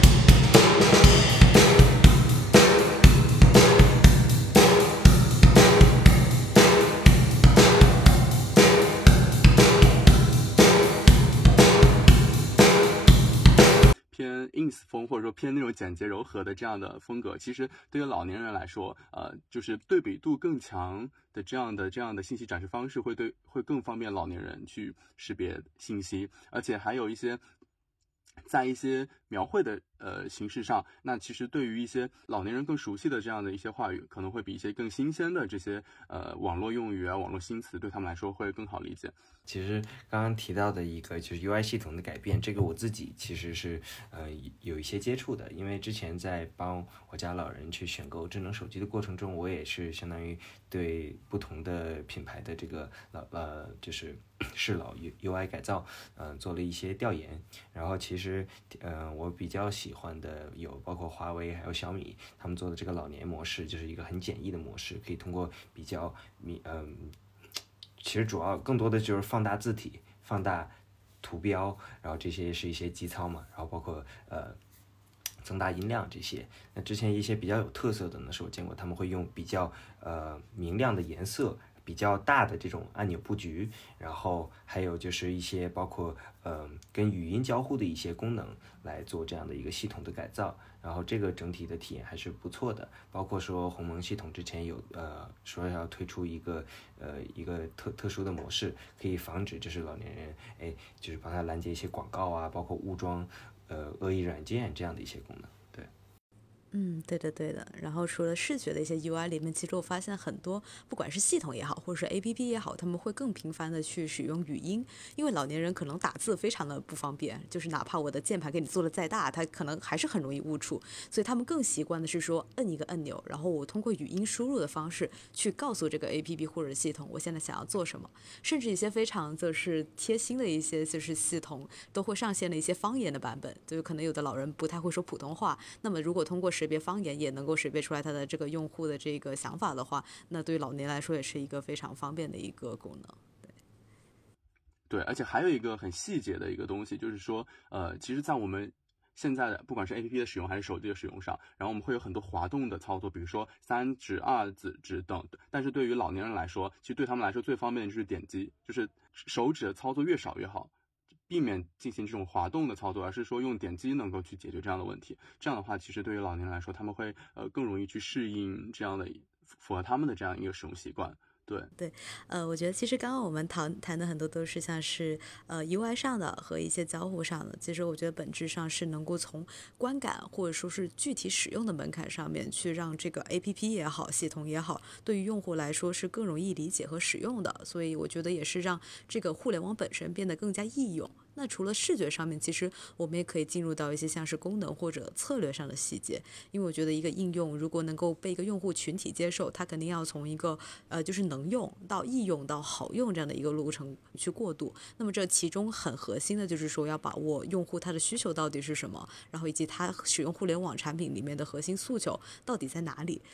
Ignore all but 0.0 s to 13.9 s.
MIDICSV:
0, 0, Header, 1, 2, 480
1, 0, Start_track
1, 0, Tempo, 501672
1, 991, Time_signature, 4, 2, 24, 8
1, 13325, End_track
2, 0, Start_track
2, 0, Title_t, "Drums"
2, 33, Note_on_c, 9, 36, 113
2, 33, Note_on_c, 9, 51, 95
2, 129, Note_off_c, 9, 36, 0
2, 129, Note_off_c, 9, 51, 0
2, 273, Note_on_c, 9, 36, 89
2, 278, Note_on_c, 9, 51, 72
2, 368, Note_off_c, 9, 36, 0
2, 374, Note_off_c, 9, 51, 0
2, 404, Note_on_c, 9, 38, 33
2, 499, Note_off_c, 9, 38, 0
2, 515, Note_on_c, 9, 51, 88
2, 523, Note_on_c, 9, 38, 110
2, 610, Note_off_c, 9, 51, 0
2, 619, Note_off_c, 9, 38, 0
2, 766, Note_on_c, 9, 38, 66
2, 861, Note_off_c, 9, 38, 0
2, 885, Note_on_c, 9, 38, 87
2, 981, Note_off_c, 9, 38, 0
2, 994, Note_on_c, 9, 36, 105
2, 997, Note_on_c, 9, 49, 89
2, 1090, Note_off_c, 9, 36, 0
2, 1093, Note_off_c, 9, 49, 0
2, 1240, Note_on_c, 9, 46, 48
2, 1336, Note_off_c, 9, 46, 0
2, 1354, Note_on_c, 9, 36, 83
2, 1449, Note_off_c, 9, 36, 0
2, 1476, Note_on_c, 9, 46, 61
2, 1484, Note_on_c, 9, 38, 95
2, 1571, Note_off_c, 9, 46, 0
2, 1580, Note_off_c, 9, 38, 0
2, 1714, Note_on_c, 9, 36, 76
2, 1719, Note_on_c, 9, 46, 44
2, 1809, Note_off_c, 9, 36, 0
2, 1814, Note_off_c, 9, 46, 0
2, 1954, Note_on_c, 9, 36, 101
2, 1954, Note_on_c, 9, 46, 56
2, 2049, Note_off_c, 9, 36, 0
2, 2050, Note_off_c, 9, 46, 0
2, 2193, Note_on_c, 9, 46, 47
2, 2289, Note_off_c, 9, 46, 0
2, 2425, Note_on_c, 9, 46, 66
2, 2434, Note_on_c, 9, 38, 105
2, 2521, Note_off_c, 9, 46, 0
2, 2529, Note_off_c, 9, 38, 0
2, 2666, Note_on_c, 9, 46, 42
2, 2762, Note_off_c, 9, 46, 0
2, 2906, Note_on_c, 9, 46, 58
2, 2908, Note_on_c, 9, 36, 104
2, 3002, Note_off_c, 9, 46, 0
2, 3004, Note_off_c, 9, 36, 0
2, 3147, Note_on_c, 9, 46, 44
2, 3243, Note_off_c, 9, 46, 0
2, 3270, Note_on_c, 9, 36, 80
2, 3365, Note_off_c, 9, 36, 0
2, 3389, Note_on_c, 9, 46, 58
2, 3398, Note_on_c, 9, 38, 98
2, 3485, Note_off_c, 9, 46, 0
2, 3493, Note_off_c, 9, 38, 0
2, 3628, Note_on_c, 9, 46, 46
2, 3630, Note_on_c, 9, 36, 76
2, 3723, Note_off_c, 9, 46, 0
2, 3726, Note_off_c, 9, 36, 0
2, 3867, Note_on_c, 9, 46, 60
2, 3869, Note_on_c, 9, 36, 103
2, 3962, Note_off_c, 9, 46, 0
2, 3965, Note_off_c, 9, 36, 0
2, 4109, Note_on_c, 9, 46, 55
2, 4205, Note_off_c, 9, 46, 0
2, 4352, Note_on_c, 9, 46, 66
2, 4361, Note_on_c, 9, 38, 94
2, 4448, Note_off_c, 9, 46, 0
2, 4456, Note_off_c, 9, 38, 0
2, 4594, Note_on_c, 9, 46, 48
2, 4689, Note_off_c, 9, 46, 0
2, 4834, Note_on_c, 9, 46, 71
2, 4836, Note_on_c, 9, 36, 103
2, 4929, Note_off_c, 9, 46, 0
2, 4931, Note_off_c, 9, 36, 0
2, 5079, Note_on_c, 9, 46, 47
2, 5175, Note_off_c, 9, 46, 0
2, 5197, Note_on_c, 9, 36, 88
2, 5292, Note_off_c, 9, 36, 0
2, 5315, Note_on_c, 9, 46, 62
2, 5324, Note_on_c, 9, 38, 104
2, 5411, Note_off_c, 9, 46, 0
2, 5419, Note_off_c, 9, 38, 0
2, 5558, Note_on_c, 9, 36, 81
2, 5558, Note_on_c, 9, 46, 45
2, 5653, Note_off_c, 9, 46, 0
2, 5654, Note_off_c, 9, 36, 0
2, 5795, Note_on_c, 9, 46, 59
2, 5798, Note_on_c, 9, 36, 99
2, 5891, Note_off_c, 9, 46, 0
2, 5894, Note_off_c, 9, 36, 0
2, 6037, Note_on_c, 9, 46, 48
2, 6132, Note_off_c, 9, 46, 0
2, 6272, Note_on_c, 9, 46, 63
2, 6280, Note_on_c, 9, 38, 100
2, 6367, Note_off_c, 9, 46, 0
2, 6376, Note_off_c, 9, 38, 0
2, 6514, Note_on_c, 9, 46, 41
2, 6609, Note_off_c, 9, 46, 0
2, 6754, Note_on_c, 9, 46, 62
2, 6758, Note_on_c, 9, 36, 105
2, 6850, Note_off_c, 9, 46, 0
2, 6853, Note_off_c, 9, 36, 0
2, 6995, Note_on_c, 9, 46, 46
2, 7091, Note_off_c, 9, 46, 0
2, 7117, Note_on_c, 9, 36, 78
2, 7212, Note_off_c, 9, 36, 0
2, 7236, Note_on_c, 9, 46, 59
2, 7244, Note_on_c, 9, 38, 99
2, 7331, Note_off_c, 9, 46, 0
2, 7340, Note_off_c, 9, 38, 0
2, 7474, Note_on_c, 9, 46, 47
2, 7476, Note_on_c, 9, 36, 79
2, 7570, Note_off_c, 9, 46, 0
2, 7572, Note_off_c, 9, 36, 0
2, 7711, Note_on_c, 9, 46, 66
2, 7715, Note_on_c, 9, 36, 106
2, 7807, Note_off_c, 9, 46, 0
2, 7811, Note_off_c, 9, 36, 0
2, 7953, Note_on_c, 9, 46, 54
2, 8049, Note_off_c, 9, 46, 0
2, 8190, Note_on_c, 9, 46, 68
2, 8199, Note_on_c, 9, 38, 99
2, 8286, Note_off_c, 9, 46, 0
2, 8295, Note_off_c, 9, 38, 0
2, 8436, Note_on_c, 9, 46, 45
2, 8532, Note_off_c, 9, 46, 0
2, 8675, Note_on_c, 9, 36, 105
2, 8675, Note_on_c, 9, 46, 61
2, 8770, Note_off_c, 9, 46, 0
2, 8771, Note_off_c, 9, 36, 0
2, 8919, Note_on_c, 9, 46, 47
2, 9014, Note_off_c, 9, 46, 0
2, 9037, Note_on_c, 9, 36, 83
2, 9132, Note_off_c, 9, 36, 0
2, 9160, Note_on_c, 9, 46, 65
2, 9168, Note_on_c, 9, 38, 89
2, 9255, Note_off_c, 9, 46, 0
2, 9264, Note_off_c, 9, 38, 0
2, 9398, Note_on_c, 9, 36, 79
2, 9401, Note_on_c, 9, 46, 47
2, 9494, Note_off_c, 9, 36, 0
2, 9497, Note_off_c, 9, 46, 0
2, 9635, Note_on_c, 9, 46, 65
2, 9637, Note_on_c, 9, 36, 103
2, 9731, Note_off_c, 9, 46, 0
2, 9733, Note_off_c, 9, 36, 0
2, 9881, Note_on_c, 9, 46, 47
2, 9976, Note_off_c, 9, 46, 0
2, 10121, Note_on_c, 9, 46, 62
2, 10129, Note_on_c, 9, 38, 102
2, 10217, Note_off_c, 9, 46, 0
2, 10225, Note_off_c, 9, 38, 0
2, 10360, Note_on_c, 9, 46, 43
2, 10456, Note_off_c, 9, 46, 0
2, 10597, Note_on_c, 9, 36, 108
2, 10599, Note_on_c, 9, 46, 63
2, 10693, Note_off_c, 9, 36, 0
2, 10694, Note_off_c, 9, 46, 0
2, 10837, Note_on_c, 9, 46, 38
2, 10933, Note_off_c, 9, 46, 0
2, 10958, Note_on_c, 9, 36, 74
2, 11053, Note_off_c, 9, 36, 0
2, 11077, Note_on_c, 9, 46, 58
2, 11085, Note_on_c, 9, 38, 103
2, 11172, Note_off_c, 9, 46, 0
2, 11181, Note_off_c, 9, 38, 0
2, 11315, Note_on_c, 9, 46, 41
2, 11316, Note_on_c, 9, 36, 76
2, 11411, Note_off_c, 9, 46, 0
2, 11412, Note_off_c, 9, 36, 0
2, 11557, Note_on_c, 9, 46, 63
2, 11558, Note_on_c, 9, 36, 105
2, 11653, Note_off_c, 9, 46, 0
2, 11654, Note_off_c, 9, 36, 0
2, 11802, Note_on_c, 9, 46, 47
2, 11898, Note_off_c, 9, 46, 0
2, 12038, Note_on_c, 9, 46, 60
2, 12046, Note_on_c, 9, 38, 104
2, 12133, Note_off_c, 9, 46, 0
2, 12142, Note_off_c, 9, 38, 0
2, 12278, Note_on_c, 9, 46, 46
2, 12374, Note_off_c, 9, 46, 0
2, 12509, Note_on_c, 9, 46, 66
2, 12516, Note_on_c, 9, 36, 94
2, 12605, Note_off_c, 9, 46, 0
2, 12611, Note_off_c, 9, 36, 0
2, 12757, Note_on_c, 9, 46, 44
2, 12853, Note_off_c, 9, 46, 0
2, 12875, Note_on_c, 9, 36, 81
2, 12971, Note_off_c, 9, 36, 0
2, 12990, Note_on_c, 9, 46, 73
2, 12999, Note_on_c, 9, 38, 113
2, 13086, Note_off_c, 9, 46, 0
2, 13095, Note_off_c, 9, 38, 0
2, 13230, Note_on_c, 9, 46, 53
2, 13236, Note_on_c, 9, 36, 77
2, 13325, Note_off_c, 9, 36, 0
2, 13325, Note_off_c, 9, 46, 0
2, 13325, End_track
0, 0, End_of_file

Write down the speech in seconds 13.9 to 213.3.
偏 ins 风，或者说偏那种简洁柔和的这样的风格。其实对于老年人来说，呃，就是对比度更强的这样的这样的信息展示方式，会对会更方便老年人去识别信息，而且还有一些。在一些描绘的呃形式上，那其实对于一些老年人更熟悉的这样的一些话语，可能会比一些更新鲜的这些呃网络用语啊、网络新词，对他们来说会更好理解。其实刚刚提到的一个就是 UI 系统的改变，这个我自己其实是 呃有一些接触的，因为之前在帮我家老人去选购智能手机的过程中，我也是相当于对不同的品牌的这个老呃就是 适老 UI 改造，嗯做了一些调研，然后其实。嗯，我比较喜喜欢的有包括华为还有小米，他们做的这个老年模式，就是一个很简易的模式，可以通过比较明，嗯，其实主要更多的就是放大字体、放大图标，然后这些是一些基操嘛，然后包括呃增大音量这些。那之前一些比较有特色的呢，是我见过他们会用比较呃明亮的颜色。比较大的这种按钮布局，然后还有就是一些包括呃跟语音交互的一些功能来做这样的一个系统的改造，然后这个整体的体验还是不错的。包括说鸿蒙系统之前有呃说要推出一个呃一个特特殊的模式，可以防止就是老年人哎就是帮他拦截一些广告啊，包括误装呃恶意软件这样的一些功能。嗯，对的，对的。然后除了视觉的一些 UI 里面，其实我发现很多，不管是系统也好，或者是 APP 也好，他们会更频繁的去使用语音，因为老年人可能打字非常的不方便，就是哪怕我的键盘给你做的再大，他可能还是很容易误触，所以他们更习惯的是说摁一个按钮，然后我通过语音输入的方式去告诉这个 APP 或者系统我现在想要做什么，甚至一些非常就是贴心的一些就是系统都会上线了一些方言的版本，就可能有的老人不太会说普通话，那么如果通过识别方言也能够识别出来他的这个用户的这个想法的话，那对于老年来说也是一个非常方便的一个功能。对，对，而且还有一个很细节的一个东西，就是说，呃，其实，在我们 现在的不管是 A P P 的使用还是手机的使用上，然后我们会有很多滑动的操作，比如说三指、二指指等。但是对于老年人来说，其实对他们来说最方便的就是点击，就是手指的操作越少越好。避免进行这种滑动的操作，而是说用点击能够去解决这样的问题。这样的话，其实对于老年人来说，他们会呃更容易去适应这样的符合他们的这样一个使用习惯。对对，呃，我觉得其实刚刚我们谈谈的很多都是像是呃 UI 上的和一些交互上的。其实我觉得本质上是能够从 观感或者说是具体使用的门槛上面去让这个 APP 也好，系统也好，对于用户来说是更容易理解和使用的。所以我觉得也是让这个互联网本身变得更加易用。那除了视觉上面，其实我们也可以进入到一些像是功能或者策略上的细节，因为我觉得一个应用如果能够被一个用户群体接受，它肯定要从一个呃就是能用到易用到好用这样的一个路程去过渡。那么这其中很核心的就是说要把握用户他的需求到底是什么，然后以及他使用互联网产品里面的核心诉求到底在哪里。